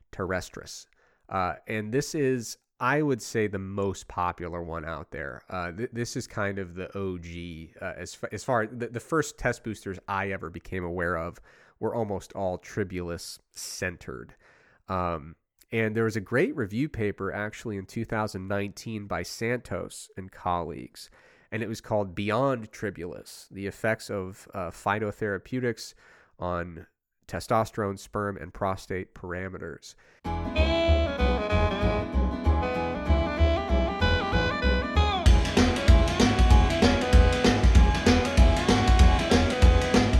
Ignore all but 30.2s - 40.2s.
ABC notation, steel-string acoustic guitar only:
X:1
M:4/4
L:1/8
Q:"Swing" 1/4=192
K:Emix
V:1 name="Steel-string acoustic guitar"
[E,,E,G,B,DE] [G,B,DE] [E,,E,G,B,DE] [G,B,DE] [G,B,DE] [G,B,DE] [E,,E,G,B,DE] [G,B,DE] | [E,,E,G,B,DE] [G,B,DE] [E,,E,G,B,DE] [G,B,DE] [G,B,DE] [G,B,DE] [E,,E,G,B,DE] [G,B,DE] | [E,,E,G,B,DE] [G,B,DE] [E,,E,G,B,DE] [G,B,DE] [G,B,DE] [G,B,DE] [E,,E,G,B,DE] [G,B,DE] | [E,,E,G,B,DE] [G,B,DE] [E,,E,G,B,DE] [G,B,DE] [G,B,DE] [G,B,DE] [E,,E,G,B,DE] [G,B,DE] |
[E,,E,G,B,DE] [G,B,DE] [G,DE] [G,B,DE] [E,,E,G,B,DE] [G,B,DE] [G,B,DE] [G,B,DE] | [E,,E,G,B,DE] [G,B,DE] [G,B,DE] [G,B,DE] [E,,E,G,B,DE] [G,B,DE] [G,B,DE] [G,B,DE] | [E,,E,G,B,DE] [G,B,DE] [G,B,DE] [G,B,DE] [E,,E,G,B,DE] [G,B,DE] [G,B,DE] [G,B,DE] | [E,,E,G,B,DE] [G,B,DE] [G,B,DE] [G,B,DE] [E,,E,G,B,DE] [G,B,DE] [G,B,DE] [G,B,DE] |]